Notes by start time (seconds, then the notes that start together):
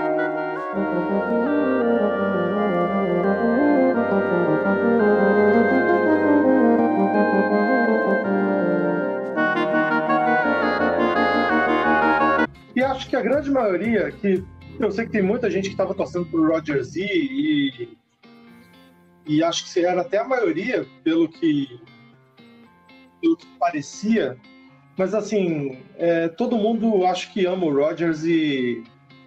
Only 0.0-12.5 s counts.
Already playing: D#3 D#4 F#4 D#5
0.18 B4
0.36 A#4
0.56 C#5
0.74 D#2 G3 D#4 A#4 D#5
0.92 F3
1.09 F2 G3 A#4
1.28 A#3
1.47 G2 D4 G4
1.64 C4
1.82 F2 A#3 D5
1.99 G#3
2.17 G2 G3 D5
2.35 F3
2.53 F2 G#3 F5
2.70 F3
2.88 D#2 G3 G4
3.06 F3
3.24 F2 G3 C5 D#5
3.41 A#3
3.59 G#2 D4 F4 F5
3.77 C4
3.94 G2 A#3 G4 A#4 D#5
4.11 G3
4.29 G#2 F3 D5
4.47 D#3
4.65 G2 G3 A#4
4.83 A#3
4.99 F2 G#3 G#4 C5
5.18 G3
5.34 G2 G#3 F5
5.54 A#3
5.70 G#2 C4 F4
5.89 F4
6.06 G2 D#4 D#5
6.25 D4
6.43 G#2 C4 D#5
6.61 A#3
6.78 A#2 A#3 G5
6.97 G3
7.13 G#2 G#3 C5 G#5
7.32 G3
7.49 G#3 C5 F5
7.68 C4
7.79 A#3
7.85 A2 A3 C5
8.06 G3
8.23 A#2 G3 D4 A#4 D5
8.62 D3 F3
8.99 C3
9.35 D#3 A#3 D#4 F#4 D#5
9.54 A#3 D#4 F4
9.72 D#3 A#3 D#4 F#4
9.90 A#3 D#4 A#4
10.07 D#3 A#3 D#4 C#5 F#5
10.26 A#3 D#4 B4
10.43 F2 A#3 D4 A#4 D5
10.62 A#3 D4 G#4
10.78 F2 A#3 D4 F#4 D5
10.98 A#3 D4 F4
11.13 F2 A#3 D4 G#4 F5
11.33 A#3 D4
11.49 D#2 A#3 D#4 F#4 F#5
11.67 A#3 D#4 F4
11.84 D#2 A#3 D#4 F#4 G#5
12.02 A#3 D#4 A#4
12.20 D#2 A#3 D#4 C#5
12.38 A#3 D#4 B4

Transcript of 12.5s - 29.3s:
e acho que a grande maioria, que eu sei que tem muita gente que estava torcendo pro Rodgers ir e, e acho que era até a maioria, pelo que, pelo que parecia, mas assim, é, todo mundo acho que ama o Rodgers e